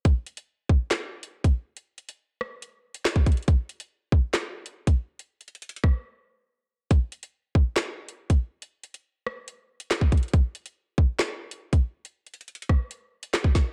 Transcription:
\new DrumStaff \with { instrumentName = "Drums" } \drummode { \time 4/4 \tempo 4 = 140 <hh bd>8 hh16 hh16 r8 bd8 <hc hh sn>8. hh16 r16 <hh bd>8. | hh8 hh16 hh16 r8 ss8 hh8. hh16 <hc hh sn>16 bd16 <hh bd>32 hh32 hh32 hh32 | <hh bd>8 hh16 hh16 r8 bd8 <hc hh sn>8. hh16 r16 <hh bd>8. | \tuplet 3/2 { hh16 r16 r16 hh16 hh16 hh16 hh16 hh16 hh16 <bd ss>16 r16 r16 } r4 r4 |
<hh bd>8 hh16 hh16 r8 bd8 <hc hh sn>8. hh16 r16 <hh bd>8. | hh8 hh16 hh16 r8 ss8 hh8. hh16 <hc hh sn>16 bd16 <hh bd>32 hh32 hh32 hh32 | <hh bd>8 hh16 hh16 r8 bd8 <hc hh sn>8. hh16 r16 <hh bd>8. | \tuplet 3/2 { hh16 r16 r16 hh16 hh16 hh16 hh16 hh16 hh16 <bd ss>16 r16 r16 } hh8. hh16 <hc hh sn>16 bd16 <hh bd sn>8 | }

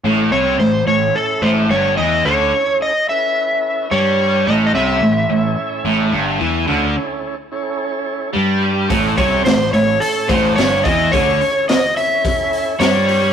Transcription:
<<
  \new Staff \with { instrumentName = "Electric slide guitar" } { \time 4/4 \key a \mixolydian \tempo 4 = 108 r8 cis''8 c''8 cis''8 a'8 c''8 cis''8 dis''8 | cis''4 dis''8 e''4. cis''4 | dis''16. dis''32 e''2. r8 | r1 |
r8 cis''8 c''8 cis''8 a'8 c''8 cis''8 dis''8 | cis''4 dis''8 e''4. cis''4 | }
  \new Staff \with { instrumentName = "Tonewheel organ" } { \time 4/4 \key a \mixolydian <cis' e' a' cis''>8 <cis' e' a' cis''>8 r8 <cis' e' a' e''>4. r4 | <cis' e' a' cis''>8 <cis' e' a' cis''>8 r8 <cis' e' a' b'>4. r4 | <cis' e' a' e''>8 <cis' e' a' cis''>8 r8 <cis' e' a' cis''>4. r4 | <cis' e' a' e''>8 <cis' e' a' cis''>8 r8 <cis' e' a' cis''>4. r4 |
<cis' e' a' cis''>8 <cis' e' a' cis''>8 r8 <cis' e' a' cis''>4. r4 | <cis' e' a' cis''>8 <cis' e' a' cis''>8 r8 <cis' e' a' cis''>4. r4 | }
  \new Staff \with { instrumentName = "Distorted electric guitar" } { \clef bass \time 4/4 \key a \mixolydian a,8 c8 a,8 a,8 r8 a,8 g,8 e8 | d8 r2 r8 g4 | a,8 c8 a,8 a,8 r8 a,8 g,8 e8 | d8 r2 r8 g4 |
a,8 c8 a,8 a,8 r8 a,8 g,8 e8 | d8 r2 r8 g4 | }
  \new Staff \with { instrumentName = "Picked electric bass" } { \clef bass \time 4/4 \key a \mixolydian a,,8 c,8 a,,8 a,,8 r8 a,,8 g,,8 e,8 | d,8 r2 r8 g,4 | a,,8 c,8 a,,8 a,,8 r8 a,,8 g,,8 e,8 | d,8 r2 r8 g,4 |
a,,8 c,8 a,,8 a,,8 r8 a,,8 g,,8 e,8 | d,8 r2 r8 g,4 | }
  \new DrumStaff \with { instrumentName = "Drums" } \drummode { \time 4/4 r4 r4 r4 r4 | r4 r4 r4 r4 | r4 r4 r4 r4 | r4 r4 r4 r4 |
<hho bd>8 <hho bd>8 <hho sn>16 sn16 hho8 hho8 <hho bd>8 <hho sn>8 <hho bd>8 | <hho bd>8 hho8 <hho sn>8 hho8 <hho bd>8 hho8 <hho sn>8 hho8 | }
>>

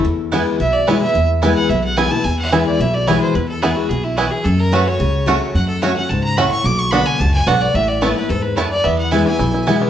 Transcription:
<<
  \new Staff \with { instrumentName = "Fiddle" } { \time 4/4 \key e \mixolydian \tempo 4 = 218 r2 e''8 d''8 cis''8 e''8~ | e''8 r4 fis''8 e''8 fis''8 gis''8 a''8 | gis''8 fis''8 e''8 d''8 e''8 d''8 cis''8 c''8 | b'8 a'8 gis'8 fis'8 gis'8 e'8 fis'8 gis'8 |
a'8 bes'8 b'8 cis''4. r4 | fis''8 a'8 cis''8 fis''8 a''8 bes''8 b''8 cis'''8 | d'''8 cis'''8 b''8 gis''8 a''8 gis''8 fis''8 d''8 | e''8 d''8 cis''8 b'8 a'8 b'8 cis''8 d''8 |
e''8 fis''8 gis''8 gis''4. r4 | }
  \new Staff \with { instrumentName = "Mandolin" } { \time 4/4 \key e \mixolydian r4 <b e' b' gis''>8 r4. <b e' b' gis''>8 r8 | r4 <b e' b' gis''>8 r4. <b e' b' gis''>8 r8 | r4 <b e' b' gis''>8 r4. <b e' b' gis''>8 r8 | r4 <b e' b' gis''>8 r4. <b e' b' gis''>8 r8 |
r4 <a fis' cis'' fis''>8 r4. <a fis' cis'' fis''>8 r8 | r4 <a fis' cis'' fis''>8 r4. <a fis' cis'' fis''>8 r8 | r4 <b fis' d'' fis''>8 r4. <b fis' d'' fis''>8 r8 | r4 <b e' b' a''>8 r4. <b e' b' a''>8 r8 |
r4 <b e' b' gis''>8 r4. <b e' b' gis''>8 r8 | }
  \new Staff \with { instrumentName = "Five-string banjo" } { \time 4/4 \key e \mixolydian r4 <b e'>8 r4. <b e'>8 r8 | r4 <b e'>8 r4. <b e'>8 r8 | r4 <b e'>8 r4. <b e'>8 r8 | r4 <b e'>8 r4. <b e'>8 r8 |
r4 <a cis' fis'>8 r4. <a cis' fis'>8 r8 | r4 <a cis' fis'>8 r4. <a cis' fis'>8 r8 | r4 <b d' fis'>8 r4. <b d' fis'>8 r8 | r4 <a e'>8 r4. <a e'>8 r8 |
b4 e'8 e8 e'8 e'8 b8 e8 | }
  \new Staff \with { instrumentName = "Steel-string acoustic guitar" } { \clef bass \time 4/4 \key e \mixolydian << { r4 <e gis b e'>4 r4 <e gis b e'>8 <b e'>8 | r4 <e gis b e'>4 r4 <e gis b e'>8 <b e'>8 | r4 <e gis b e'>4 r4 <e gis b e'>4 | r4 <e gis b e'>4 r2 |
r4 <fis a cis' fis'>4 r4 <fis a cis' fis'>4 | r4 <fis a cis' fis'>8 <cis' fis'>8 r2 | r4 <d b d' fis'>4 r2 | r4 <e a b e'>8 <b e'>8 r2 |
r4 <e gis b e'>8 <b e'>8 r4 <e gis b e'>4 | } \\ { e,2 b,2 | e,2 b,2 | e,2 b,2 | e,2 b,4 e,4 |
fis,2 cis2 | fis,2 gis,4 a,4 | b,2 fis,4 gis,4 | a,2 gis,4 fis,4 |
e,2 b,2 | } >> }
  \new Staff \with { instrumentName = "Upright bass" } { \clef bass \time 4/4 \key e \mixolydian e,2 b,,2 | e,2 b,,2 | e,2 b,,2 | e,2 b,,2 |
fis,2 cis,2 | fis,2 cis,2 | b,,2 cis,4 b,,4 | a,,2 e,2 |
e,2 b,,2 | }
>>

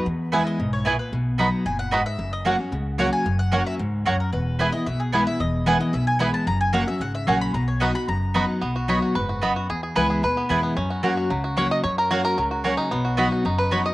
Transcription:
<<
  \new Staff \with { instrumentName = "Mandolin" } { \time 4/4 \key b \major \tempo 4 = 224 r4 e''8 dis''4 cis''4 b'8 | r2 gis''8 fis''4 e''8~ | e''8 dis''8 r2 ais''8 gis''8~ | gis''8 fis''4 e''8 r4 cis''8 ais'8 |
b'4. dis''8 e''8 gis'8 b'8 e''8 | dis''4 fis''8 dis''8 e''8 gis''8 b''8 a''8 | ais''8 gis''8 fis''8 e''8 fis''8 e''8 gis''8 b''8 | ais''8 cis''8 fis''8 b''8 ais''4.~ ais''16 r16 |
r1 | r1 | r1 | r1 |
r1 | }
  \new Staff \with { instrumentName = "Mandolin" } { \time 4/4 \key b \major r4 <b e' b' gis''>8 r4. <b e' b' gis''>8 r8 | r4 <b fis' dis'' b''>8 r4. <b fis' dis'' b''>8 r8 | r4 <ais fis' cis'' fis''>8 r4. <ais fis' cis'' fis''>8 r8 | r4 <ais fis' cis'' fis''>8 r4. <ais fis' cis'' fis''>8 r8 |
r4 <b e' b' gis''>8 r4. <b e' b' gis''>8 r8 | r4 <b e' b' gis''>8 r4. <b e' b' gis''>8 r8 | r4 <ais fis' cis'' fis''>8 r4. <ais fis' cis'' fis''>8 r8 | r4 <b fis' dis'' b''>8 r4. <b fis' dis'' b''>8 r8 |
r4 <b fis' dis'' b''>8 r4. <b fis' dis'' b''>8 r8 | r4 <b e' b' gis''>8 r4. <b e' b' gis''>8 r8 | r4 <ais fis' cis'' fis''>8 r4. <ais fis' cis'' fis''>8 r8 | r4 <ais fis' cis'' fis''>8 r4. <ais fis' cis'' fis''>8 r8 |
r4 <b fis' dis'' b''>8 r4. <b fis' dis'' b''>8 r8 | }
  \new Staff \with { instrumentName = "Five-string banjo" } { \time 4/4 \key b \major << { r4 <b e' gis'>8 r4. <b e' gis'>8 r8 | r4 <b dis' fis'>8 r4. <b dis' fis'>8 r8 | r4 <cis' fis'>8 r4. <cis' fis'>8 r8 | r4 <cis' fis'>8 r4. <cis' fis'>8 r8 |
r4 <b e' gis'>8 r4. <b e' gis'>8 r8 | r4 <b e' gis'>8 r4. <b e' gis'>8 r8 | r4 <cis' fis'>8 r4. <cis' fis'>8 r8 | r4 <b dis' fis'>8 r4. <b dis' fis'>8 r8 |
r4 cis''4 b'2 | gis'4 b'4 b'4. r8 | r2. cis''8 dis''8 | cis''8 ais'8 fis'8 ais'4. r8 dis'8~ |
dis'4 fis'8 r4 b'8 cis''8 dis''8 | } \\ { r1 | r1 | r1 | r1 |
r1 | r1 | r1 | r1 |
b8 fis'4 fis'4 fis'8 b8 fis'8 | r8 gis'4 gis'4 b8 gis'8 b8 | cis'8 fis'8 fis'8 fis'8 fis8 fis'4. | r2 fis8 fis'8 cis'4 |
b8 fis'4 fis'8 dis'4. r8 | } >> }
  \new Staff \with { instrumentName = "Steel-string acoustic guitar" } { \time 4/4 \key b \major << { r4 <e gis b e'>4 r2 | r4 <fis b dis' fis'>4 r2 | r4 <fis ais cis' fis'>8 <cis' fis'>8 r4 <fis ais cis' fis'>4 | r4 <fis ais cis' fis'>4 r2 |
r4 <e gis b e'>8 <b e'>8 r4 <e gis b e'>8 <b e'>8 | r4 <e gis b e'>8 <b e'>8 r4 <e gis b e'>4 | r4 <fis ais cis' fis'>8 <cis' fis'>8 r4 <fis ais cis' fis'>4 | r4 <fis b dis' fis'>8 <dis' fis'>8 r4 <fis b dis' fis'>4 |
r4 <fis b dis' fis'>4 r2 | r4 <e gis b e'>4 r4 <e gis b e'>4 | r4 <fis ais cis' fis'>4 r4 <fis ais cis' fis'>4 | r4 <fis ais cis' fis'>4 r4 <fis ais cis' fis'>4 |
r4 <fis b dis' fis'>4 r4 <fis b dis' fis'>4 | } \\ { e,2 gis,4 ais,4 | b,2 ais,4 gis,4 | fis,2 cis2 | fis,2 gis,4 fis,4 |
e,2 b,2 | e,2 b,2 | fis,2 cis2 | b,2 fis,2 |
b,2 gis,4 fis,4 | e,2 b,2 | fis,2 cis2 | fis,2 cis2 |
b,2 fis,2 | } >> }
  \new Staff \with { instrumentName = "Upright bass" } { \clef bass \time 4/4 \key b \major e,2 b,,2 | b,,2 fis,,2 | fis,,2 cis,2 | fis,,2 cis,2 |
e,,2 b,,2 | e,,2 b,,2 | fis,,2 gis,,4 ais,,4 | b,,2 fis,,2 |
b,,2 fis,,2 | e,4 cis,4 dis,4 e,4 | fis,2 cis,2 | fis,2 cis,2 |
b,,2 fis,,2 | }
>>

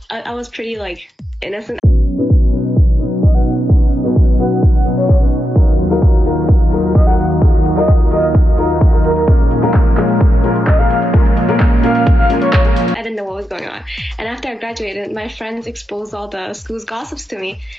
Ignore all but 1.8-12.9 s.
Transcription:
<<
  \new Staff \with { instrumentName = "Soft synth lead" } { \time 4/4 \key ces \lydian \tempo 4 = 129 r2. dis''16 fis''16 fis''16 r16 | r4. fis''16 fis''16 r16 fis''16 r16 cis''16 cis''16 r8. | r2. ees''16 ges''16 ges''16 r16 | r8. ees''16 r8 ees''16 r4. r16 bes'16 bes'16 |
r2. ees''16 f''16 f''16 r16 | r4. f''16 f''16 r16 f''16 r16 des''16 des''16 r8. | }
  \new Staff \with { instrumentName = "Grand piano" } { \time 4/4 \key ces \lydian <b, fis cis' dis' b'>16 r8 <b, fis cis' dis' b'>8. <b, fis cis' dis' b'>8 r8 <b, fis cis' dis' b'>8. <b, fis cis' dis' b'>16 r8 | <b, fis cis' dis' b'>16 r8 <b, fis cis' dis' b'>8. <b, fis cis' dis' b'>8 r8 <b, fis cis' dis' b'>8. <b, fis cis' dis' b'>16 r8 | <ges ees' f' bes'>16 r8 <ges ees' f' bes'>8. <ges ees' f' bes'>8 r8 <ges ees' f' bes'>8. <ges ees' f' bes'>16 r8 | <ges ees' f' bes'>16 r8 <ges ees' f' bes'>8. <ges ees' f' bes'>8 r8 <ges ees' f' bes'>8. <ges ees' f' bes'>16 r8 |
<bes, aes des' f' bes'>16 r8 <bes, aes des' f' bes'>8. <bes, aes des' f' bes'>8 r8 <bes, aes des' f' bes'>8. <bes, aes des' f' bes'>16 r8 | <bes, aes des' f' bes'>16 r8 <bes, aes des' f' bes'>8. <bes, aes des' f' bes'>8 r8 <bes, aes des' f' bes'>8. <bes, aes des' f' bes'>16 r8 | }
  \new Staff \with { instrumentName = "Analog synth pad" } { \clef bass \time 4/4 \key ces \lydian << { <b, fis dis'>1~ | <b, fis dis'>1 | <ees, ees f'>1~ | <ees, ees f'>1 |
<bes, f des'>1~ | <bes, f des'>1 | } \\ { cis'1~ | cis'1 | r1 | r1 |
aes1 | bes1 | } >> }
  \new DrumStaff \with { instrumentName = "Drums" } \drummode { \time 4/4 <hh bd>16 hh16 hh16 hh16 <hh bd>8 hh16 hh16 <hh bd>8 hh16 hh16 <hh bd>16 hh16 hh16 hh16 | <hh bd>16 hh16 hh16 hh16 <hh bd>8 hh16 hh16 <hh bd>8 hh16 hh16 <hh bd>16 hh16 hh16 hh16 | <hh bd>16 hh16 hh16 hh16 <hh bd>8 hh16 hh16 <hh bd>8 hh16 hh16 <hh bd>16 hh16 hh16 hh16 | <hh bd>16 hh16 hh16 hh16 <hh bd>16 hh16 hh16 hh16 <hh bd>8 hh16 hh16 <hh bd>16 hh16 hh16 hh16 |
<hh bd>16 hh16 hho16 hh16 <hc hh bd>8 <hc hho>16 hh16 <hh bd>8 hho16 hh16 <hc hh bd>16 hh16 hho16 hh16 | <hh bd>16 hh16 hho16 hh16 <hc hh bd>8 hho16 hh16 <hh bd>8 hho16 hh16 <hc hh bd>16 hh16 hho16 hh16 | }
>>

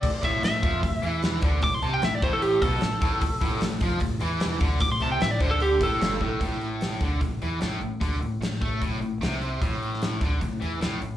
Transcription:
<<
  \new Staff \with { instrumentName = "Lead electric guitar" } { \time 4/4 \key a \minor \tempo 4 = 150 d''8 e''8 e''2 r4 | d'''16 c'''16 a''16 g''16 e''16 d''16 c''16 a'16 g'8 a'4.~ | a'4. r2 r8 | d'''16 c'''16 a''16 g''16 e''16 d''16 c''16 a'16 g'8 a'4. |
r1 | r1 | r1 | }
  \new Staff \with { instrumentName = "Distorted electric guitar" } { \clef bass \time 4/4 \key a \minor r8 a,8 a,8 f8 a,8 e4 d8 | a,8 c8 a,8 a,4 b,8 a,8 a,8 | r8 a,8 a,8 f8 a,8 e4 d8 | a,8 c8 a,8 d4 a,8 g,8 a,8 |
a,4. d8 a,8 e8 a,8 a,8 | d8 a,8 a,8 a8 a,8 a,8 c4 | a,4. d8 a,8 e8 a,8 a,8 | }
  \new Staff \with { instrumentName = "Overdriven electric guitar" } { \clef bass \time 4/4 \key a \minor r8 a,8 a,8 f8 a,8 e4 d8 | a,8 c8 a,8 a,4 b,8 a,8 a,8 | r8 a,8 a,8 f8 a,8 e4 d8 | a,8 c8 a,8 d4 a,8 g,8 a,8 |
a,4. d8 a,8 e8 a,8 a,8 | d8 a,8 a,8 a8 a,8 a,8 c4 | a,4. d8 a,8 e8 a,8 a,8 | }
  \new Staff \with { instrumentName = "Fingered electric bass" } { \clef bass \time 4/4 \key a \minor r8 a,,8 a,,8 f,8 a,,8 e,4 d,8 | a,,8 c,8 a,,8 a,,4 b,,8 a,,8 a,,8 | r8 a,,8 a,,8 f,8 a,,8 e,4 d,8 | a,,8 c,8 a,,8 d,4 a,,8 g,,8 a,,8 |
a,,4. d,8 a,,8 e,8 a,,8 a,,8 | d,8 a,,8 a,,8 a,8 a,,8 a,,8 c,4 | a,,4. d,8 a,,8 e,8 a,,8 a,,8 | }
  \new DrumStaff \with { instrumentName = "Drums" } \drummode { \time 4/4 <cymc hho bd>8 <hho bd>8 <hho sn>8 <hho bd>8 <hho bd>8 hho8 <hho sn>8 <hho bd>8 | <hho bd>8 hho8 <hho sn>8 <hho bd>8 hho8 <hho bd>8 <hho sn>8 <hho bd>8 | <hho bd>8 <hho bd>8 <hho sn>8 <hho bd>8 <hho bd>8 hho8 <hho sn>8 <hho bd>8 | <hho bd>8 hho8 <hho sn>8 <hho bd>8 hho8 <hho bd>8 <hho sn>8 bd8 |
<hho bd>8 hho8 <hho sn>16 sn16 <hho bd>8 <hho bd>8 hho8 <hho sn>8 hho8 | <hho bd>8 hho8 <hho sn>16 sn16 <hho bd>8 <hho bd>8 hho8 <hho sn>8 hho8 | <hho bd>8 hho16 sn16 <hho sn>8 <hho bd>8 <hho bd>8 hho8 <hho sn>8 hho8 | }
>>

